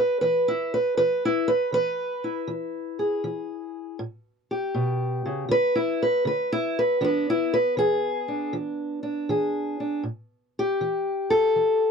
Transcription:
0.00 0.16 E3 medium
0.00 0.20 B4 medium
0.00 0.95 D5 medium
0.21 0.93 E3 medium
0.21 0.47 B4 medium
0.48 0.73 E4 medium
0.74 0.96 B4 medium
0.97 1.69 E3 medium
0.97 1.23 B4 loud
1.25 1.50 E4 medium
1.48 1.73 B4 loud
1.72 2.44 E3 medium
1.72 2.49 B4 loud
2.24 3.97 E4 soft
2.47 3.19 E3 medium
2.99 3.97 G#4 soft
3.24 3.95 E3 medium
3.99 4.70 A2 medium
4.51 5.48 G4 medium
4.74 5.25 B2 medium
5.26 5.48 C#3 medium
5.49 6.21 D3 medium
5.49 5.77 B4 loud
5.76 6.01 E4 loud
6.03 6.26 B4 medium
6.25 6.97 D3 medium
6.25 6.52 B4 medium
6.52 6.77 E4 loud
6.79 7.03 B4 medium
7.01 7.72 E3 medium
7.01 10.01 B3 medium
7.01 7.27 D4 medium
7.01 7.29 B4 medium
7.30 7.54 E4 loud
7.54 7.78 B4 loud
7.77 8.48 E3 medium
7.77 8.54 G#4 loud
8.28 9.02 D4 soft
8.53 9.24 E3 medium
9.03 9.79 D4 soft
9.29 10.00 E3 medium
9.29 10.02 G#4 medium
9.80 10.02 D4 soft
10.03 10.75 A2 medium
10.59 11.91 G4 medium
10.81 11.52 E3 medium
11.30 11.91 A4 medium
11.56 11.91 E3 medium

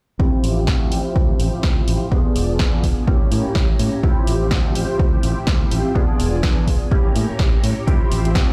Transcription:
0.19 0.29 D2 medium
0.19 3.05 F3 medium
0.19 2.07 C4 medium
0.19 2.08 E4 medium
0.19 2.08 F4 medium
0.19 2.08 G4 loud
0.19 kick loud
0.43 0.67 A1 medium
0.43 open hi-hat loud
0.67 0.91 D2 medium
0.67 kick loud
0.67 snare loud
0.91 1.01 A1 medium
0.91 open hi-hat medium
1.16 1.33 D2 medium
1.16 kick loud
1.39 1.49 A1 medium
1.39 open hi-hat medium
1.53 muted fingered electric bass stroke soft
1.63 1.81 D2 medium
1.63 kick loud
1.63 snare loud
1.87 1.97 A1 medium
1.87 open hi-hat medium
2.11 2.21 E2 medium
2.11 3.03 B3 medium
2.11 3.04 D4 medium
2.11 3.04 F4 medium
2.11 3.04 G#4 medium
2.11 kick loud
2.36 2.61 E1 medium
2.36 open hi-hat loud
2.59 2.85 E2 medium
2.59 kick loud
2.59 snare loud
2.83 2.93 E1 medium
2.83 kick medium
2.83 open hi-hat medium
3.07 3.25 A1 medium
3.07 3.99 A#3 medium
3.07 3.99 C#4 medium
3.07 4.00 E4 medium
3.07 4.03 G4 medium
3.07 4.00 G4 medium
3.07 4.03 C#5 medium
3.07 kick loud
3.32 3.41 A2 medium
3.32 open hi-hat loud
3.45 muted fingered electric bass stroke soft
3.55 3.73 A1 medium
3.55 kick loud
3.55 snare loud
3.79 3.89 A2 medium
3.79 open hi-hat medium
4.03 4.13 D2 medium
4.03 5.91 C4 medium
4.03 5.92 E4 medium
4.03 5.92 F4 medium
4.03 5.92 G4 loud
4.03 kick loud
4.27 4.51 A1 medium
4.27 open hi-hat loud
4.51 4.75 D2 medium
4.51 kick loud
4.51 snare loud
4.75 4.85 A1 medium
4.75 open hi-hat medium
4.99 5.17 D2 medium
4.99 kick loud
5.23 5.33 A1 medium
5.23 open hi-hat loud
5.47 5.65 D2 medium
5.47 kick loud
5.47 snare loud
5.71 5.81 A1 medium
5.71 open hi-hat medium
5.95 6.05 E2 medium
5.95 6.87 B3 medium
5.95 6.87 D4 medium
5.95 6.88 F4 medium
5.95 6.88 G#4 medium
5.95 6.91 D5 medium
5.95 6.91 G#5 medium
5.95 kick loud
6.19 6.45 E1 medium
6.19 open hi-hat loud
6.43 6.69 E2 medium
6.43 kick loud
6.43 snare loud
6.67 6.77 E1 medium
6.67 kick medium
6.67 open hi-hat medium
6.91 7.09 A1 medium
6.91 7.83 A#3 medium
6.91 7.84 C#4 medium
6.91 7.84 E4 medium
6.91 7.87 G4 medium
6.91 7.84 G4 medium
6.91 7.87 C#5 medium
6.91 7.87 A#5 medium
6.91 kick loud
7.16 7.25 A2 medium
7.16 open hi-hat loud
7.29 muted fingered electric bass stroke soft
7.39 7.57 A1 medium
7.39 kick loud
7.39 snare loud
7.63 7.73 A2 medium
7.63 open hi-hat medium
7.87 7.97 D2 medium
7.87 8.52 F3 medium
7.87 8.52 C4 medium
7.87 8.52 E4 medium
7.87 8.52 F4 medium
7.87 8.52 G4 loud
7.87 8.52 C5 medium
7.87 8.52 E5 medium
7.87 8.52 G5 medium
7.87 kick loud
7.87 closed hi-hat medium
7.87 tambourine soft
8.11 8.35 A1 medium
8.11 open hi-hat loud
8.11 tambourine medium
8.24 closed hi-hat soft
8.24 tambourine soft
8.24 high conga medium
8.35 8.52 D2 medium
8.35 kick loud
8.35 snare loud
8.35 closed hi-hat medium

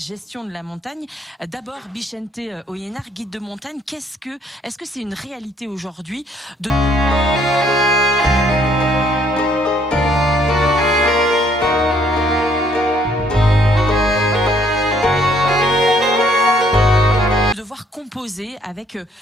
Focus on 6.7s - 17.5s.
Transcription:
6.70 7.26 C#2 medium
6.70 7.10 G#3 medium
6.70 9.90 G#3 medium
6.70 7.09 C#4 medium
6.70 7.09 F4 medium
6.70 8.22 F4 medium
6.70 7.10 G#4 medium
6.70 7.10 C#5 medium
6.70 8.22 C#5 medium
6.70 7.09 F5 medium
7.08 7.39 G#3 medium
7.08 7.37 D#4 medium
7.08 7.39 F4 soft
7.08 7.39 G#4 medium
7.08 7.39 C#5 soft
7.08 7.37 F5 medium
7.36 7.66 C#4 medium
7.36 7.63 F4 medium
7.36 7.66 C#5 soft
7.36 7.66 F5 soft
7.41 7.67 G#4 soft
7.62 8.23 F4 medium
7.62 8.20 G#4 loud
7.66 8.23 F4 soft
7.66 8.23 G#4 medium
7.66 8.24 C#5 medium
7.66 8.24 F5 medium
8.19 8.50 C4 medium
8.19 8.50 F4 loud
8.23 8.98 C2 loud
8.23 8.79 D#4 medium
8.23 9.92 D#4 medium
8.23 8.79 G#4 medium
8.23 8.80 C5 medium
8.23 9.93 C5 medium
8.23 8.80 D#5 medium
8.49 9.65 C4 medium
8.49 9.64 D#4 medium
8.80 9.35 D#4 soft
8.80 9.37 G#4 medium
8.80 9.37 C5 medium
8.80 9.37 D#5 medium
9.36 9.66 D#4 medium
9.36 9.65 G#4 medium
9.36 9.65 C5 medium
9.36 9.64 D#5 medium
9.65 9.91 G#4 soft
9.65 9.91 C5 soft
9.65 9.91 D#5 medium
9.91 10.66 D2 loud
9.91 11.60 A#3 medium
9.91 10.47 D4 medium
9.91 10.51 D4 medium
9.91 10.51 F4 medium
9.91 11.61 F4 medium
9.91 10.48 A#4 medium
9.91 10.48 D5 medium
9.91 11.61 D5 medium
9.91 10.48 F5 medium
10.48 11.03 D4 soft
10.48 10.82 D4 medium
10.48 10.79 F#4 medium
10.48 11.04 A#4 medium
10.48 11.04 D5 medium
10.48 11.04 F5 medium
10.78 11.06 F4 medium
10.78 11.08 G#4 loud
11.04 11.60 D4 medium
11.04 11.62 F4 medium
11.04 11.60 A#4 medium
11.04 11.62 D5 medium
11.04 11.61 F5 medium
11.60 12.36 D#2 medium
11.60 12.16 D#4 medium
11.60 13.32 D#4 medium
11.60 11.94 D#4 medium
11.60 11.92 F#4 medium
11.60 13.32 F#4 medium
11.60 12.15 A#4 medium
11.60 13.32 A#4 medium
11.60 12.17 D#5 medium
11.60 12.16 F#5 medium
11.90 13.06 A#3 medium
11.90 13.05 F4 medium
12.16 12.73 D#4 soft
12.16 12.74 A#4 soft
12.16 12.75 D#5 medium
12.73 13.29 D#4 medium
12.73 13.30 A#4 medium
12.73 13.30 D#5 medium
12.73 13.31 F#5 medium
13.05 13.18 A#1 medium
13.19 13.32 G#1 medium
13.30 13.78 C4 medium
13.30 13.86 D#4 medium
13.30 13.78 D#4 medium
13.30 13.87 G#4 medium
13.30 13.87 C5 medium
13.30 13.88 D#5 medium
13.34 14.08 G#1 medium
13.34 15.03 G#3 medium
13.34 15.03 D#4 medium
13.34 15.03 C5 medium
13.76 13.91 D#4 medium
13.76 13.92 F#4 medium
13.87 14.18 D#4 soft
13.87 14.34 D#4 medium
13.87 14.19 G#4 soft
13.87 14.36 G#4 medium
13.87 14.19 C5 soft
13.87 14.17 D#5 medium
14.19 14.45 G#4 soft
14.19 14.45 C5 soft
14.19 14.45 D#5 soft
14.33 14.50 F#4 medium
14.33 14.49 A#4 medium
14.46 15.02 D#4 medium
14.46 14.93 D#4 medium
14.46 15.02 G#4 medium
14.46 14.93 G#4 medium
14.46 15.03 C5 medium
14.46 15.04 D#5 medium
14.91 15.03 C#4 medium
14.91 15.06 F4 medium
15.02 15.77 F#1 medium
15.02 16.71 A#3 medium
15.02 15.47 C#4 medium
15.02 15.57 F#4 medium
15.02 15.49 F#4 medium
15.02 15.57 A#4 medium
15.02 17.52 A#4 medium
15.02 16.71 C#5 medium
15.02 15.58 C#5 medium
15.02 15.59 F#5 medium
15.46 15.58 F4 medium
15.46 15.63 G#4 medium
15.57 16.03 F#4 medium
15.57 15.88 F#4 soft
15.57 15.88 A#4 soft
15.57 15.88 C#5 medium
15.57 15.86 F#5 medium
15.61 16.03 A#4 loud
15.88 16.17 A#4 soft
15.88 16.16 C#5 soft
15.88 16.16 F#5 soft
16.01 16.18 G#4 medium
16.01 16.18 C5 medium
16.16 16.47 F#4 medium
16.16 16.60 A#4 medium
16.16 16.47 A#4 medium
16.16 16.63 C#5 medium
16.16 16.47 C#5 medium
16.16 16.45 F#5 medium
16.47 16.73 A#4 soft
16.47 16.74 C#5 soft
16.47 16.74 F#5 soft
16.59 16.75 F#4 medium
16.59 16.76 A#4 medium
16.73 17.47 G#1 medium
16.73 17.52 G#3 medium
16.73 17.14 D#4 medium
16.73 17.29 F#4 medium
16.73 17.15 F#4 medium
16.73 17.31 G#4 medium
16.73 17.52 C5 medium
16.73 17.30 C5 medium
16.73 17.30 D#5 medium
17.12 17.19 F#4 soft
17.12 17.20 A#4 medium
17.18 17.29 F4 medium
17.18 17.29 G#4 medium
17.30 17.52 D#4 medium
17.30 17.52 F#4 medium
17.30 17.52 G#4 medium
17.30 17.52 C5 soft
17.30 17.52 D#5 medium

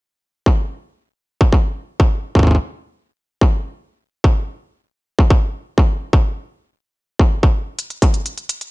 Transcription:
0.46 kick loud
1.41 kick medium
1.53 kick medium
2.00 kick loud
2.35 kick medium
2.39 kick medium
2.43 kick medium
2.47 kick soft
2.51 kick soft
2.55 kick soft
3.41 kick loud
4.24 kick loud
5.19 kick medium
5.30 kick loud
5.78 kick loud
6.13 kick loud
7.19 kick loud
7.43 kick medium
7.79 closed hi-hat medium
7.90 closed hi-hat soft
8.02 kick loud
8.02 closed hi-hat medium
8.14 closed hi-hat soft
8.26 closed hi-hat medium
8.38 closed hi-hat soft
8.49 closed hi-hat medium
8.61 closed hi-hat soft

